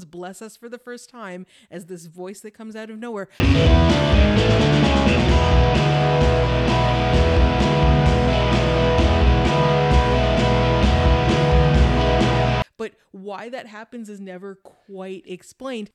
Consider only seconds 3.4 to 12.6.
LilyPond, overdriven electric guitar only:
\new Staff \with { instrumentName = "Overdriven electric guitar" } { \time 4/4 \key e \mixolydian \tempo 4 = 130 <fis, cis>16 <a, e>16 <e b e'>8 <d a d'>8 <gis, dis gis>8 <a, e a>8 <d a d'>8 <cis gis cis'>8 <e, b,>16 <b, fis>16 | <e gis b e'>8 <gis b e'>8 <e gis b e'>4. <gis b e'>8 <e gis b e'>8 <gis b e'>8 | <e gis b e'>8 <gis b e'>8 <e gis b e'>4. <gis b e'>8 <e gis b e'>8 <gis b e'>8 | <e gis b e'>8 <gis b e'>8 <e gis b e'>4. <gis b e'>8 <e gis b e'>8 <gis b e'>8 |
<e gis b e'>8 <gis b e'>8 <e gis b e'>4. <gis b e'>8 <e gis b e'>8 <gis b e'>8 | }